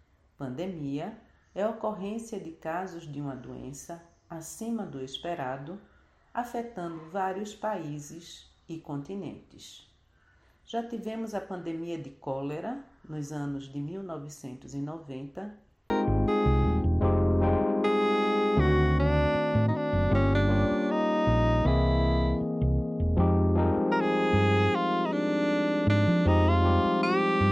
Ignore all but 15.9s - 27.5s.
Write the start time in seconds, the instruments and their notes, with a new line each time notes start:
Already playing: tine electric piano G3 G#3 C4 D#4 F4 G4, tenor saxophone A#4
15.90 tine electric piano G5
16.07 fingered electric bass G#1
16.28 tenor saxophone G#4
16.46 fingered electric bass C2
16.63 fingered electric bass D#1
16.84 fingered electric bass E1
17.01 fingered electric bass F1, tine electric piano G#3 C4 D#4 F4 G4
17.40 tine electric piano G3 C4 D#4 F4 G5
17.47 tine electric piano G#3
17.61 muted fingered electric bass stroke
17.84 tenor saxophone G#4
18.55 fingered electric bass D2, tine electric piano D#3 A3 C4 D4 F4
18.60 tenor saxophone F#4
18.65 tine electric piano F#4
19.00 tenor saxophone D4
19.34 muted fingered electric bass stroke
19.55 fingered electric bass A2
19.68 tenor saxophone D#4
19.76 tenor saxophone D4
19.93 fingered electric bass F#1
20.10 fingered electric bass G1, tine electric piano G3 A#3 C#4 F4 G4
20.15 tenor saxophone C#4
20.35 tenor saxophone D4
20.48 tine electric piano G3 A#3 F4 G4 C#5
20.71 muted fingered electric bass stroke
20.91 tenor saxophone D#4
21.27 fingered electric bass A#1
21.64 fingered electric bass C2, tine electric piano E3 A#3 C4 G#4 D#5, tenor saxophone E4
22.41 muted fingered electric bass stroke
22.61 fingered electric bass C2
23.00 fingered electric bass E1
23.16 fingered electric bass F2, tine electric piano F3 G#3 C4 D#4 G4
23.55 tine electric piano F3 G3 C4 D#4 A#4
23.63 tine electric piano G#4
23.77 muted fingered electric bass stroke
23.91 tenor saxophone A#4
24.01 tenor saxophone G#4
24.33 fingered electric bass G2
24.75 tenor saxophone F4
25.05 tenor saxophone D#4
25.12 tenor saxophone D4
25.87 fingered electric bass G#2, tenor saxophone D4
26.08 fingered electric bass F3
26.25 fingered electric bass F2, tine electric piano F3 G#3 C4 D#4 G4, tenor saxophone D#4
26.49 tenor saxophone F4
26.62 tine electric piano F3 G3 C4 D#4 G4
26.85 muted fingered electric bass stroke
27.03 tenor saxophone G4
27.40 fingered electric bass G2